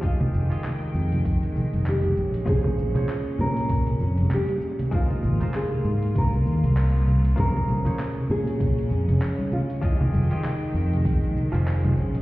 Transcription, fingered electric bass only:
X:1
M:4/4
L:1/16
Q:"Swing 16ths" 1/4=98
K:Bbdor
V:1 name="Fingered electric bass" clef=bass
z2 F,,, z3 F,,3 B,,, z F,,,3 B,,, z | B,,,2 B,,, z3 B,,4 F,, F,,, z4 | z2 A,,, z3 A,,3 C,, E,, C,,4- C,, | B,,,2 B,,, z3 B,,4 F,, F,,, z4 |
z2 F,,, z3 F,,3 B,,, z F,,,3 B,,, z |]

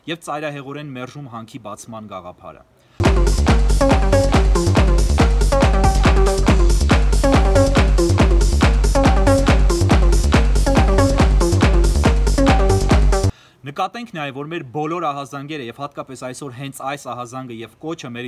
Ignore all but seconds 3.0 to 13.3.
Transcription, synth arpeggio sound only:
X:1
M:4/4
L:1/16
Q:1/4=140
K:none
V:1 name="Synth arpeggio sound" clef=bass
G, F, z2 _B, z2 ^C G G, C z G, z F, z | G, F, z2 _B, z2 ^C G G, G z G, G, G, z | G, F, z2 _B, z2 ^C G G, C z G, z F, z | G, F, z2 _B, z2 ^C G G, C z G, z F, z |
G, F, z2 _B, z2 ^C G G, C z G, z F, z | G, F, z2 _B, z2 ^C G G, G, z _A, z G, z |]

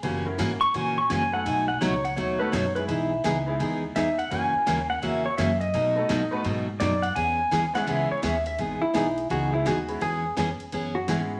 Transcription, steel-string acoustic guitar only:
X:1
M:4/4
L:1/16
Q:"Swing" 1/4=168
K:E
V:1 name="Steel-string acoustic guitar"
[C,E,^A,CF]2 z2 [C,E,A,CF] z3 [C,E,A,CF]2 z2 [C,E,A,CF] z3 | [B,,F,A,DF]2 z2 [B,,F,A,DF] z3 [B,,F,A,DF]2 z2 [B,,F,A,DF] z3 | [E,B,DG]2 z2 [E,B,DG] z3 [E,B,DG]2 z2 [E,B,DG] z3 | [C,E,^A,CF]2 z2 [C,E,A,CF] z3 [C,E,A,CF]2 z2 [C,E,A,CF] z3 |
[B,,F,A,DF]2 z2 [B,,F,A,DF] z3 [B,,F,A,DF]2 z2 [B,,F,A,DF] z3 | [E,B,CG]2 z2 [E,B,CG] z3 [E,B,CG]2 z2 [E,B,CG] z3 | [E,B,DG]2 z2 [E,B,DG] z3 [E,B,DG]2 z2 [E,B,DG] z3 | [E,B,CG]2 z2 [E,B,CG] z3 [E,B,CG]2 z2 [E,B,CG] z3 |]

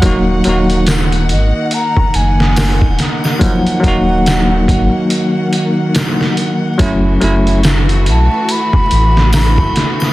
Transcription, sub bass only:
X:1
M:4/4
L:1/16
Q:"Swing 16ths" 1/4=71
K:Gb
V:1 name="Sub bass" clef=bass
E,,,2 E,,,4 A,,, z3 G,,,3 E,,, z2 | z2 E,,,4 A,,, z8 z | G,,,2 G,,,4 C,, z3 =A,,,3 G,,, z2 |]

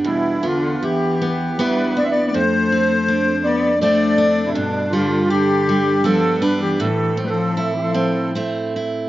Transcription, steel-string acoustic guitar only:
X:1
M:3/4
L:1/8
Q:1/4=80
K:Am
V:1 name="Steel-string acoustic guitar"
E,, B, E B, [B,DE] E | F,, C D2 [A,CD] D | G,, G, D G, [G,B,D] D | A,, C E C [A,CE] E |]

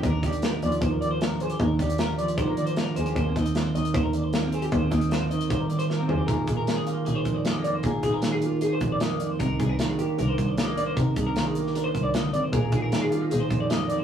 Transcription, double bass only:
X:1
M:4/4
L:1/8
Q:1/4=154
K:Bbmix
V:1 name="Double bass" clef=bass
E,, E,,2 E,, E,,4 | E,, E,,3 E,3 E,, | E,, E,,2 E,, E,,4 | E,, E,,3 E,3 E,, |
B,,, B,,, z2 B,,, B,,,3 | B,, B,,,4 B,,, z2 | C,, C,, z2 C,, C,,3 | C, C,,4 C,, z2 |
B,,, B,,, z2 B,,, B,,,3 |]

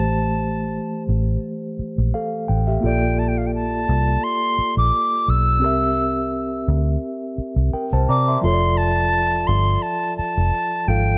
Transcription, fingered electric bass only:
X:1
M:4/4
L:1/16
Q:"Swing 16ths" 1/4=86
K:F
V:1 name="Fingered electric bass" clef=bass
A,,,6 A,,,2 z3 B,,, z2 A,,,2 | B,,,6 C,,2 z3 B,,, z2 =B,,,2 | C,,6 D,,2 z3 C,, z C,, C,2 | F,,,6 G,,,2 z3 F,,, z2 _A,,,2 |]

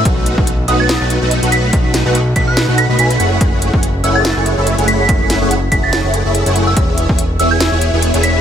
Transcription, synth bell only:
X:1
M:4/4
L:1/16
Q:"Swing 16ths" 1/4=143
K:F#dor
V:1 name="Synth bell"
z6 d' a' z6 b' z | z6 b' f' z2 b' z b'2 z2 | z6 e' a' z6 b' z | b' z4 z b' a' a' z6 e' |
z6 e' g' z6 b' z |]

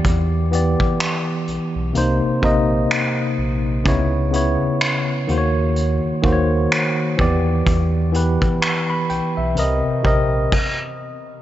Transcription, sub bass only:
X:1
M:4/4
L:1/16
Q:"Swing 16ths" 1/4=63
K:Elyd
V:1 name="Sub bass" clef=bass
E,,3 B,,, z2 B,,, B,,, =C,, _B,,, B,,,2 z2 B,,,2 | C,,3 D,, z2 D,,3 D,, D,,2 z2 E,,2 | E,,3 B,,, z2 B,,, B,,, =C,, _B,,, B,,,2 z4 |]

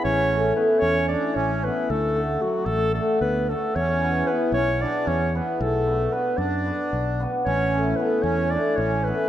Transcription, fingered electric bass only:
X:1
M:7/8
L:1/8
Q:1/4=113
K:A
V:1 name="Fingered electric bass" clef=bass
A,,,3 E,,2 A,,,2 | D,,3 A,,,2 D,,2 | E,,3 B,,,2 E,,2 | B,,,3 F,,2 B,,,2 |
A,,,3 E,,2 A,,,2 |]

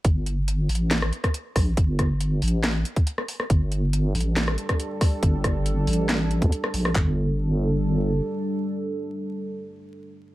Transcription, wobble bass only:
X:1
M:4/4
L:1/16
Q:1/4=139
K:Cmix
V:1 name="Wobble bass" clef=bass
G,,,6 A,,,4 z4 B,,,2 | G,,,6 A,,,4 z6 | G,,,6 A,,,4 z6 | G,,,6 A,,,4- A,,, E,, z2 B,,,2 |
G,,,12 z4 | z16 |]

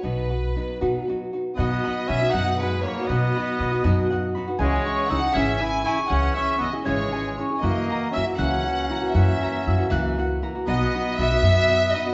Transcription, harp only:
X:1
M:6/8
L:1/8
Q:3/8=79
K:B
V:1 name="Harp"
z6 | f b d' f' f b | f b d' f' f b | g c' e' g' g c' |
g c' e' g' g c' | f a e' f' f a | f a e' f' f a | f b d' f' f b |]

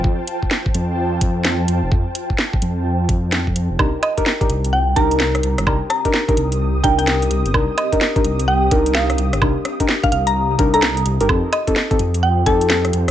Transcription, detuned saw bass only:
X:1
M:4/4
L:1/16
Q:"Swing 16ths" 1/4=128
K:Cdor
V:1 name="Detuned saw bass" clef=bass
F,, z4 z F,,4 F,,4 F,, F,,, | F,, z4 z F,,4 F,,4 F,, F,,, | C,, z4 z C,,4 C,,4 C,, G,,, | C,, z4 z C,,4 C,,4 C,, G,,, |
C,, z4 z C,,4 C,,4 C,, G,,, | C,, z4 z C,,4 C,,4 C,, G,,, | F,, z4 z F,,4 F,,4 F,, z |]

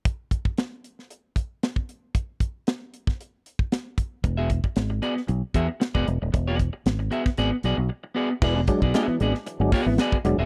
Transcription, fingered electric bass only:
X:1
M:4/4
L:1/16
Q:1/4=115
K:Emix
V:1 name="Fingered electric bass" clef=bass
z16 | z16 | E,,,3 z G,,,2 z2 B,,, z E,, z2 E,,, E,,, ^D,,, | E,,,3 z G,,,2 z2 G,,, z B,,, B,,, z4 |
E,,,2 z B,,, z2 G,,, z2 =G,,, z ^G,,, z2 E,,, ^D,,, |]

